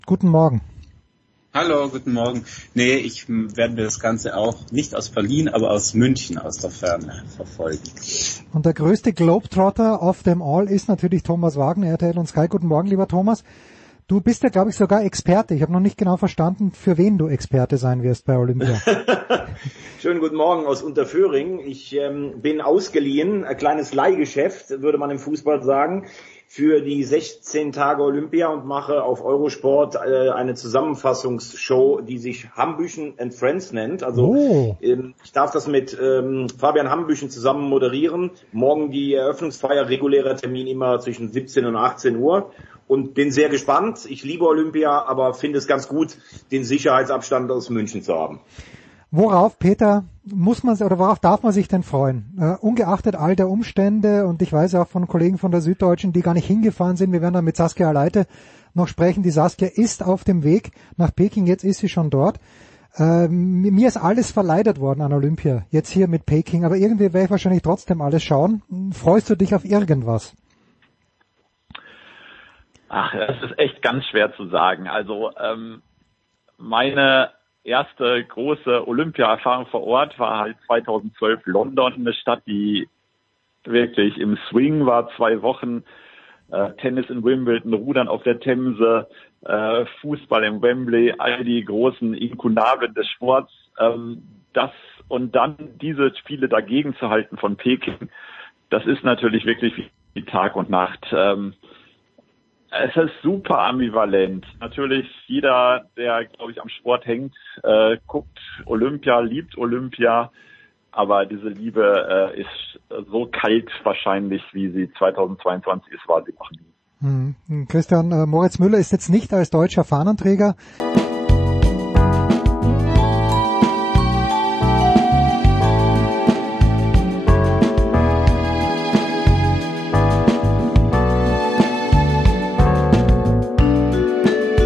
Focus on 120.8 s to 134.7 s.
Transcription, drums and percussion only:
120.95 snare, high conga
121.12 closed hi-hat
121.29 kick, closed hi-hat, muted conga
121.46 closed hi-hat
121.62 kick, closed hi-hat, low conga
121.79 closed hi-hat
121.94 kick, closed hi-hat, low conga
122.13 snare, closed hi-hat
122.29 snare, high conga
122.46 kick, closed hi-hat
122.62 closed hi-hat, high conga
122.79 closed hi-hat
122.95 kick, closed hi-hat, muted conga
123.12 closed hi-hat
123.29 closed hi-hat, muted conga
123.45 closed hi-hat
123.62 snare, high conga
123.78 closed hi-hat
123.95 kick, closed hi-hat, muted conga
124.12 closed hi-hat
124.29 closed hi-hat
124.45 closed hi-hat
124.63 closed hi-hat
124.78 closed hi-hat
124.95 snare, high conga
125.12 closed hi-hat
125.28 closed hi-hat, high conga
125.44 kick, closed hi-hat
125.62 closed hi-hat, muted conga
125.79 closed hi-hat
125.95 closed hi-hat, muted conga
126.11 closed hi-hat
126.27 snare, high conga
126.44 closed hi-hat
126.61 kick, closed hi-hat, muted conga
126.78 closed hi-hat
126.94 kick, closed hi-hat, low conga
127.11 closed hi-hat
127.27 kick, closed hi-hat, low conga
127.44 snare, closed hi-hat
127.61 snare, high conga
127.78 kick, closed hi-hat
127.94 open hi-hat, high conga
128.11 closed hi-hat
128.27 kick, closed hi-hat, muted conga
128.45 closed hi-hat
128.61 closed hi-hat, muted conga
128.77 closed hi-hat
128.93 snare, high conga
129.10 closed hi-hat
129.26 kick, closed hi-hat, muted conga
129.44 closed hi-hat
129.61 closed hi-hat
129.76 closed hi-hat
129.95 closed hi-hat
130.10 snare, closed hi-hat
130.27 snare, high conga
130.44 closed hi-hat
130.59 open hi-hat, high conga
130.76 kick, closed hi-hat
130.93 closed hi-hat, muted conga
131.10 closed hi-hat
131.26 closed hi-hat, muted conga
131.42 closed hi-hat
131.58 snare, high conga
131.76 closed hi-hat
131.92 kick, closed hi-hat, muted conga
132.09 closed hi-hat
132.25 kick, closed hi-hat, low conga
132.42 closed hi-hat
132.58 kick, closed hi-hat, low conga
132.75 snare, closed hi-hat
132.93 snare, high conga
133.09 kick, closed hi-hat
133.25 closed hi-hat, high conga
133.42 closed hi-hat
133.59 kick, crash, muted conga
133.76 closed hi-hat
133.92 closed hi-hat, muted conga
134.08 closed hi-hat
134.24 snare, high conga
134.41 closed hi-hat
134.57 kick, closed hi-hat, muted conga

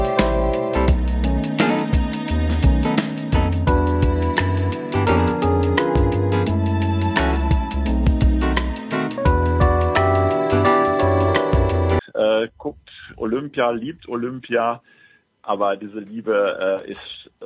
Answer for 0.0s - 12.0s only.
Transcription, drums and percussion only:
0.04 closed hi-hat, shaker
0.19 finger snap, snare, closed hi-hat, shaker
0.40 shaker
0.53 closed hi-hat
0.74 closed hi-hat, shaker
0.88 kick, closed hi-hat, shaker
1.08 closed hi-hat, shaker
1.24 closed hi-hat, shaker
1.44 closed hi-hat, shaker
1.59 finger snap, snare, closed hi-hat, shaker
1.79 closed hi-hat, shaker
1.93 kick, closed hi-hat, shaker
2.13 closed hi-hat, shaker
2.28 closed hi-hat, shaker
2.50 snare, shaker
2.63 kick, closed hi-hat
2.83 closed hi-hat, shaker
2.98 finger snap, snare, closed hi-hat, shaker
3.18 closed hi-hat, shaker
3.32 kick, closed hi-hat
3.52 closed hi-hat, shaker
3.67 kick, closed hi-hat, shaker
3.87 closed hi-hat, shaker
4.02 kick, closed hi-hat
4.22 closed hi-hat, shaker
4.37 finger snap, cross-stick, closed hi-hat, shaker
4.57 closed hi-hat, shaker
4.72 closed hi-hat
4.92 closed hi-hat, shaker
5.07 closed hi-hat, shaker
5.28 closed hi-hat, shaker
5.42 closed hi-hat, shaker
5.63 closed hi-hat, shaker
5.77 finger snap, cross-stick, closed hi-hat, shaker
5.96 kick, closed hi-hat, shaker
6.12 closed hi-hat, shaker
6.32 closed hi-hat, shaker
6.47 closed hi-hat, shaker
6.66 closed hi-hat, shaker
6.82 closed hi-hat
7.01 closed hi-hat, shaker
7.16 finger snap, cross-stick, closed hi-hat, shaker
7.36 closed hi-hat, shaker
7.51 kick, closed hi-hat
7.71 closed hi-hat, shaker
7.86 closed hi-hat, shaker
8.06 kick, closed hi-hat, shaker
8.21 kick, closed hi-hat, shaker
8.41 closed hi-hat, shaker
8.57 finger snap, cross-stick, closed hi-hat, shaker
8.76 closed hi-hat, shaker
8.91 closed hi-hat, shaker
9.11 closed hi-hat, shaker
9.26 kick, closed hi-hat, shaker
9.46 closed hi-hat, shaker
9.61 kick, closed hi-hat
9.81 closed hi-hat, shaker
9.95 finger snap, cross-stick, closed hi-hat, shaker
10.15 closed hi-hat, shaker
10.31 closed hi-hat
10.50 closed hi-hat, shaker
10.65 closed hi-hat, shaker
10.85 closed hi-hat, shaker
11.00 closed hi-hat, shaker
11.20 closed hi-hat, shaker
11.35 finger snap, cross-stick, closed hi-hat, shaker
11.53 kick, closed hi-hat, shaker
11.69 closed hi-hat, shaker
11.89 closed hi-hat, shaker

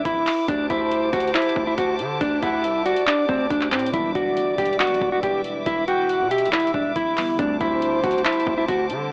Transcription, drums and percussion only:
0.05 kick, closed hi-hat
0.26 clap, open hi-hat
0.48 kick, closed hi-hat
0.70 kick, closed hi-hat
0.91 closed hi-hat
1.13 kick, closed hi-hat
1.20 closed hi-hat
1.27 closed hi-hat
1.35 clap, closed hi-hat
1.42 closed hi-hat
1.49 closed hi-hat
1.56 kick
1.78 kick, closed hi-hat
1.99 closed hi-hat
2.21 kick, closed hi-hat
2.43 kick, closed hi-hat
2.64 closed hi-hat
2.86 closed hi-hat
2.96 closed hi-hat
3.07 clap, closed hi-hat
3.29 kick
3.50 kick, closed hi-hat
3.61 clap
3.72 clap, closed hi-hat, open hi-hat
3.79 closed hi-hat
3.86 closed hi-hat
3.94 kick, closed hi-hat
4.15 kick, closed hi-hat
4.37 closed hi-hat
4.58 kick, closed hi-hat
4.66 closed hi-hat
4.73 closed hi-hat
4.80 clap, closed hi-hat
4.87 closed hi-hat
4.94 closed hi-hat
5.01 kick
5.23 kick, closed hi-hat
5.44 closed hi-hat
5.66 kick, closed hi-hat
5.88 closed hi-hat
6.09 closed hi-hat
6.31 closed hi-hat
6.38 closed hi-hat
6.45 closed hi-hat
6.53 clap, closed hi-hat
6.60 closed hi-hat
6.67 closed hi-hat
6.74 kick
6.96 kick, closed hi-hat
7.17 clap, open hi-hat
7.39 kick, closed hi-hat
7.61 kick, closed hi-hat
7.82 closed hi-hat
8.04 kick, closed hi-hat
8.11 closed hi-hat
8.18 closed hi-hat
8.25 clap, closed hi-hat
8.33 closed hi-hat
8.40 closed hi-hat
8.47 kick
8.68 kick, closed hi-hat
8.90 closed hi-hat

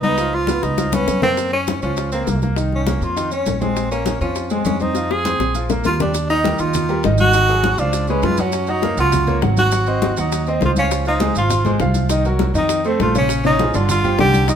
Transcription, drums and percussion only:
0.03 high bongo, high conga, maracas
0.18 high bongo, high conga, maracas
0.33 high bongo, high conga
0.47 high bongo, high conga, maracas
0.63 high bongo, high conga, maracas
0.78 high bongo, high conga, maracas
0.92 low bongo, high conga, maracas
1.08 low bongo, maracas
1.22 low bongo, low conga, maracas
1.37 high bongo, high conga, maracas
1.52 high bongo, high conga
1.67 high bongo, high conga, maracas
1.82 high bongo, high conga, maracas
1.97 high bongo, high conga, maracas
2.12 high conga, maracas
2.27 high bongo, low bongo, high conga, maracas
2.42 high bongo, high conga, maracas
2.56 high bongo, high conga, maracas
2.72 high bongo, high conga
2.87 high bongo, high conga, maracas
3.02 high bongo, high conga, maracas
3.17 high bongo, high conga, maracas
3.31 high conga, maracas
3.46 high bongo, low bongo, high conga, maracas
3.61 high bongo, high conga, maracas
3.76 high bongo, high conga, maracas
3.91 high bongo, high conga, maracas
4.06 high bongo, high conga, maracas
4.21 high bongo, high conga, maracas
4.35 high bongo, high conga, maracas
4.50 high conga, maracas
4.65 high bongo, low bongo, high conga, maracas
4.80 high bongo, high conga, maracas
4.95 high bongo, high conga, maracas
5.11 high bongo, high conga
5.25 high conga, maracas
5.40 high bongo, high conga, maracas
5.55 low bongo, high conga, maracas
5.69 low bongo, high conga, maracas
5.84 low bongo, high conga, maracas
6.00 low bongo, low conga, maracas
6.14 high bongo, high conga, maracas
6.29 high bongo, high conga, maracas
6.44 high bongo, high conga, maracas
6.58 high conga, maracas
6.73 high bongo, high conga, low conga, maracas
6.89 high bongo, high conga, maracas
7.03 high bongo, low bongo, high conga, maracas
7.18 high bongo, high conga, maracas
7.33 high bongo, maracas
7.48 high bongo, high conga, maracas
7.63 high bongo, high conga, maracas
7.78 high bongo, high conga, maracas
7.93 high bongo, high conga, maracas
8.07 high bongo, high conga, maracas
8.22 high bongo, low bongo, high conga, maracas
8.37 high conga, maracas
8.52 high bongo, high conga, maracas
8.67 high bongo, high conga, maracas
8.82 high bongo, high conga, maracas
8.97 high conga, maracas
9.12 high bongo, high conga, low conga, maracas
9.27 high bongo, high conga, low conga, maracas
9.42 high bongo, low bongo, high conga, maracas
9.57 high bongo, high conga, maracas
9.71 high bongo, high conga, maracas
9.86 high bongo, high conga, maracas
10.02 high bongo, high conga, maracas
10.17 high bongo, high conga, maracas
10.32 high bongo, high conga, maracas
10.46 high bongo, high conga, maracas
10.61 high bongo, low bongo, high conga, maracas
10.76 high conga, maracas
10.91 high bongo, high conga, maracas
11.05 high bongo, high conga, maracas
11.20 high bongo, high conga, maracas
11.35 high conga, maracas
11.50 high bongo, high conga, low conga, maracas
11.65 high bongo, high conga, low conga, maracas
11.80 high bongo, low bongo, high conga, maracas
11.94 high bongo, high conga, maracas
12.09 high bongo, high conga, maracas
12.25 high bongo, high conga, maracas
12.39 high bongo, high conga, maracas
12.55 high bongo, high conga, maracas
12.69 high bongo, high conga, maracas
12.85 high bongo, high conga, maracas
13.00 high bongo, low bongo, high conga, maracas
13.15 high conga, maracas
13.29 high bongo, high conga, maracas
13.44 high bongo, high conga, maracas
13.59 high bongo, high conga, maracas
13.74 high conga, maracas
13.89 high bongo, high conga, low conga, maracas
14.04 high bongo, high conga, low conga, maracas
14.19 high bongo, low bongo, high conga, maracas
14.34 high bongo, high conga, maracas
14.48 high bongo, high conga, maracas

